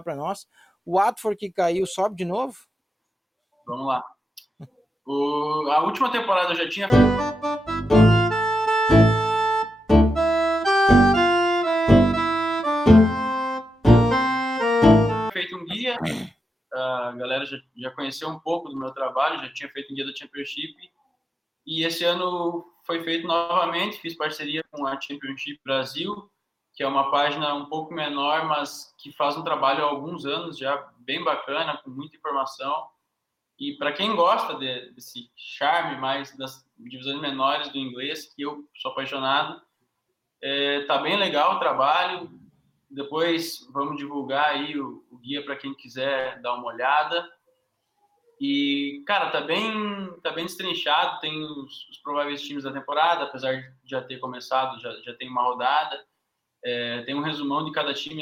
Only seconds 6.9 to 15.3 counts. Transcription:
Already playing: bandoneon B3 B4
6.91 double bass G1, nylon-string guitar B2 D3 G3 B3 G4
7.18 bandoneon D4 D5
7.42 bandoneon D4 D5
7.67 double bass G1, bandoneon E4 E5
7.90 double bass A1, nylon-string guitar D3 A3 D4 F4, bandoneon F4 F5
8.31 bandoneon A4 A5
8.67 bandoneon A4 A5
8.90 double bass A1, nylon-string guitar E3 A3 C#4 E4
9.89 double bass D2, nylon-string guitar D3 A3 D4 E4
10.16 bandoneon E4 E5
10.65 bandoneon G4 G5
10.88 double bass G1, nylon-string guitar G3 B3 F4
11.14 bandoneon F4 F5
11.63 bandoneon E4 E5
11.89 double bass G1, nylon-string guitar G3 C4 E4
12.13 bandoneon E4 E5
12.63 bandoneon D4 D5
12.86 double bass F2, nylon-string guitar C3 F3 A3 C4 F4, bandoneon C5
12.90 bandoneon C4
13.85 double bass A#1, nylon-string guitar D3 G3 D4 F4, bandoneon A#3 A#4
14.11 bandoneon C4 C5
14.60 bandoneon A#3 A#4
14.82 double bass A1, nylon-string guitar D3 A3 D4 E4
15.09 bandoneon A3 A4

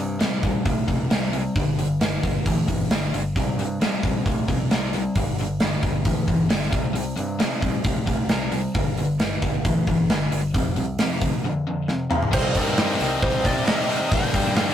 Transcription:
Already playing: picked electric bass G2, overdriven electric guitar C3 G3
0.19 overdriven electric guitar C3 G3, snare, open hi-hat
0.43 picked electric bass A1, overdriven electric guitar C3 G3, kick, open hi-hat
0.65 picked electric bass C2, overdriven electric guitar C3 A3, kick, open hi-hat
0.88 picked electric bass C2, overdriven electric guitar C3 A3, kick, open hi-hat
1.10 overdriven electric guitar C3 G3, snare, open hi-hat
1.33 overdriven electric guitar C3 G3, open hi-hat
1.56 picked electric bass G1, overdriven electric guitar G2 D3, kick, open hi-hat
1.79 overdriven electric guitar G2 D3, open hi-hat
2.01 overdriven electric guitar G2 D3, snare, open hi-hat
2.23 picked electric bass G1, overdriven electric guitar G2 D3, kick, open hi-hat
2.46 picked electric bass D2, overdriven electric guitar G2 E3, kick, open hi-hat
2.68 picked electric bass G1, overdriven electric guitar G2 E3, kick, open hi-hat
2.91 overdriven electric guitar G2 D3, snare, open hi-hat
3.13 picked electric bass G1, overdriven electric guitar G2 D3, open hi-hat
3.36 picked electric bass C2, overdriven electric guitar C3 G3, kick, open hi-hat
3.57 picked electric bass G2, overdriven electric guitar C3 G3, open hi-hat
3.81 overdriven electric guitar C3 G3, snare, open hi-hat
4.03 picked electric bass A1, overdriven electric guitar C3 G3, kick, open hi-hat
4.26 picked electric bass C2, overdriven electric guitar C3 A3, kick, open hi-hat
4.48 picked electric bass C2, overdriven electric guitar C3 A3, kick, open hi-hat
4.71 overdriven electric guitar C3 G3, snare, open hi-hat
4.93 overdriven electric guitar C3 G3, open hi-hat
5.15 picked electric bass G1, overdriven electric guitar G2 D3, kick, open hi-hat
5.38 overdriven electric guitar G2 D3, open hi-hat
5.60 overdriven electric guitar G2 D3, snare, open hi-hat
5.83 picked electric bass G1, overdriven electric guitar G2 D3, kick, open hi-hat
6.05 picked electric bass D2, overdriven electric guitar G2 E3, kick, open hi-hat
6.27 picked electric bass G1, overdriven electric guitar G2 E3, kick, open hi-hat
6.49 overdriven electric guitar G2 D3, snare, open hi-hat
6.71 picked electric bass C2, overdriven electric guitar C3 G3, kick, open hi-hat
6.93 overdriven electric guitar C3 G3, open hi-hat
7.16 picked electric bass G2, overdriven electric guitar C3 G3, open hi-hat
7.39 overdriven electric guitar C3 G3, snare, open hi-hat
7.61 picked electric bass A1, overdriven electric guitar C3 G3, kick, open hi-hat
7.84 picked electric bass C2, overdriven electric guitar C3 A3, kick, open hi-hat
8.06 picked electric bass C2, overdriven electric guitar C3 A3, kick, open hi-hat
8.29 overdriven electric guitar C3 G3, snare, open hi-hat
8.52 overdriven electric guitar C3 G3, open hi-hat
8.74 picked electric bass G1, overdriven electric guitar G2 D3, kick, open hi-hat
8.97 overdriven electric guitar G2 D3, open hi-hat
9.20 overdriven electric guitar G2 D3, snare, open hi-hat
9.42 picked electric bass G1, overdriven electric guitar G2 D3, kick, open hi-hat
9.65 picked electric bass D2, overdriven electric guitar G2 E3, kick, open hi-hat
9.87 picked electric bass G1, overdriven electric guitar G2 E3, kick, open hi-hat
10.10 overdriven electric guitar G2 D3, snare, open hi-hat
10.31 picked electric bass G1, overdriven electric guitar G2 D3, open hi-hat
10.54 picked electric bass F1, overdriven electric guitar F2 C3, kick, open hi-hat
10.76 picked electric bass C2, overdriven electric guitar F2 C3, open hi-hat
10.99 overdriven electric guitar F2 C3, snare, open hi-hat
11.21 picked electric bass D2, overdriven electric guitar F2 C3, kick, open hi-hat
11.44 overdriven electric guitar F2 D3
11.67 overdriven electric guitar F2 D3
11.88 overdriven electric guitar F2 C3, snare
12.10 overdriven electric guitar F2 C3, mid tom
12.22 floor tom
12.31 picked electric bass C2, overdriven electric guitar C3 D#3 G3 C4 G4, tonewheel organ D#4 G4 C5 D#5, electric slide guitar C5, kick, crash
12.35 distorted electric guitar D#4
12.54 picked electric bass G2, overdriven electric guitar C3 D#3 G3 C4 G4, distorted electric guitar D#4, electric slide guitar A#4, kick, open hi-hat
12.66 snare
12.76 overdriven electric guitar C3 D#3 G3 C4 G4, distorted electric guitar D#4, snare, clap, open hi-hat
13.00 picked electric bass C2, overdriven electric guitar C3 D#3 G3 C4 G4, distorted electric guitar D#4, open hi-hat
13.22 picked electric bass C2, overdriven electric guitar C3 D#3 G3 C4 G4, distorted electric guitar D#4, electric slide guitar C5, kick, open hi-hat
13.45 overdriven electric guitar C3 D#3 G3 C4 G4, picked electric bass C3, distorted electric guitar D#4, electric slide guitar D5, kick, open hi-hat
13.66 overdriven electric guitar C3 D#3 G3 C4 G4, distorted electric guitar D#4, electric slide guitar D#5, snare, clap, open hi-hat
13.88 overdriven electric guitar C3 D#3 G3 C4 G4, distorted electric guitar D#4, open hi-hat
14.09 picked electric bass G1, overdriven electric guitar G2 D3 G3 A#3 D4, tonewheel organ D4 G4 A#4 D5, electric slide guitar G5, kick, open hi-hat
14.13 overdriven electric guitar G4
14.31 overdriven electric guitar G2 D3 G3 A#3 D4 G4, picked electric bass G2, kick, snare, open hi-hat
14.55 overdriven electric guitar G2 D3 G3 A#3 D4 G4, snare, clap, open hi-hat

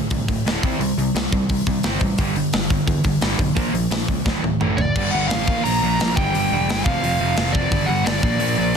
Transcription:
0.10 picked electric bass C2, distorted electric guitar D2 A2, kick, open hi-hat
0.28 picked electric bass D1, distorted electric guitar D2 A2, kick, open hi-hat
0.45 picked electric bass D1, distorted electric guitar D2 A2 D3, snare, open hi-hat
0.62 picked electric bass C2, distorted electric guitar C3 G3 C4, kick, open hi-hat
0.80 picked electric bass C2, distorted electric guitar C3 G3, open hi-hat
0.98 picked electric bass C2, distorted electric guitar C3 G3, open hi-hat
1.15 picked electric bass C2, distorted electric guitar C3 G3, snare, open hi-hat
1.32 picked electric bass C2, distorted electric guitar C3 G3, kick, open hi-hat
1.49 picked electric bass C2, distorted electric guitar C3 G3, kick, open hi-hat
1.66 picked electric bass C2, distorted electric guitar C3 G3, kick, open hi-hat
1.83 picked electric bass G1, distorted electric guitar C3 G3 C4, snare, open hi-hat
2.00 picked electric bass A1, distorted electric guitar C3 G3, kick, open hi-hat
2.18 picked electric bass G1, distorted electric guitar G2 D3 G3, kick, open hi-hat
2.36 distorted electric guitar G2 D3, open hi-hat
2.53 picked electric bass G1, distorted electric guitar G2 D3, snare, open hi-hat
2.70 distorted electric guitar G2 D3, kick, open hi-hat
2.87 picked electric bass E2, distorted electric guitar G2 D3, kick, open hi-hat
3.04 picked electric bass G1, distorted electric guitar G2 D3, kick, open hi-hat
3.21 picked electric bass G1, distorted electric guitar G2 D3 G3, snare, open hi-hat
3.39 picked electric bass B1, distorted electric guitar G2 D3, kick, open hi-hat
3.56 picked electric bass A#1, distorted electric guitar A#2 F3 A#3, kick, open hi-hat
3.73 picked electric bass A#1, distorted electric guitar A#2 F3, open hi-hat
3.91 picked electric bass A#1, distorted electric guitar A#2 F3, snare, open hi-hat
4.08 picked electric bass C#2, distorted electric guitar A#2 F3, kick, open hi-hat
4.25 picked electric bass D1, distorted electric guitar D2 A2 D3, kick, snare
4.43 picked electric bass D1, distorted electric guitar D2 A2, high tom
4.61 picked electric bass A1, distorted electric guitar D2 A2 D3, mid tom
4.77 picked electric bass F#1, distorted electric guitar D2 A2, lead electric guitar D5, floor tom
4.95 picked electric bass G1, distorted electric guitar G2 D3 G3, kick, crash
5.11 picked electric bass G1, distorted electric guitar G2 D3 G3, lead electric guitar F#5
5.28 picked electric bass A1, distorted electric guitar G2 D3 G3, lead electric guitar F5, snare, open hi-hat
5.47 picked electric bass A#1, distorted electric guitar A#2 F3 A#3, kick
5.64 picked electric bass A#1, distorted electric guitar A#2 F3 A#3, lead electric guitar A#5, open hi-hat
5.82 picked electric bass A#1, distorted electric guitar A#2 F3 A#3
5.99 picked electric bass A#1, distorted electric guitar A#2 F3 A#3, snare, open hi-hat
6.16 picked electric bass G1, distorted electric guitar G2 D3 G3, lead electric guitar G5, kick
6.34 picked electric bass G1, distorted electric guitar G2 D3 G3, open hi-hat
6.51 picked electric bass E1, distorted electric guitar G2 D3 G3
6.68 picked electric bass G1, distorted electric guitar G2 D3 G3, snare, open hi-hat
6.84 picked electric bass F1, distorted electric guitar F2 C3 F3, lead electric guitar F5, kick
7.03 picked electric bass F1, distorted electric guitar F2 C3 F3, open hi-hat
7.19 picked electric bass F1, distorted electric guitar F2 C3 F3
7.36 picked electric bass F1, distorted electric guitar F2 C3 F3, snare, open hi-hat
7.53 distorted electric guitar F2 C3 F3, lead electric guitar D5, kick
7.71 picked electric bass G1, distorted electric guitar G2 D3 G3, kick, open hi-hat
7.86 picked electric bass G1, distorted electric guitar G2 D3 G3, lead electric guitar F#5
8.05 picked electric bass G1, distorted electric guitar G2 D3 G3, lead electric guitar D5, snare, open hi-hat
8.23 picked electric bass A#1, distorted electric guitar A#2 F3 A#3, kick
8.40 picked electric bass A#1, distorted electric guitar A#2 F3 A#3, open hi-hat
8.57 picked electric bass A#1, distorted electric guitar A#2 F3 A#3

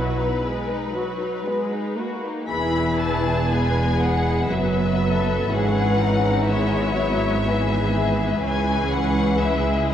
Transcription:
Already playing: double bass section B1, cello section B2, viola section F#3 E4, violin section F#4 B4
0.18 violin section D#4
0.41 viola section G#3, violin section B3
0.69 violin section D#4
0.93 viola section F#3, violin section F#4
1.20 violin section D#4
1.45 viola section G#3, violin section B3
1.71 violin section D#4
1.97 viola section A#3, violin section F#4
2.25 violin section D#4
2.49 double bass section E1, cello section E2, viola section E3 E4, violin section G#4 B4 B5
3.01 violin section A5
3.52 viola section G#3 B3, violin section G#5
4.02 violin section F#5
4.50 double bass section F#1, cello section F#2, viola section F#3 B3, violin section B4 E5
5.04 violin section A4
5.50 double bass section G#1, cello section G#2, viola section E3 C#4, violin section G#4 B4 F#5
6.01 violin section D#4
6.48 viola section G#3 B3, violin section E4 C#5 E5
6.96 viola section F#3
7.45 viola section E3 B3, violin section G#4 B4
8.42 cello section C#2, double bass section C#2, viola section E3 C#4, violin section G#4 G#5
8.93 violin section F#5
9.40 viola section G#3 E4, violin section G#4 E5
9.87 violin section D#5

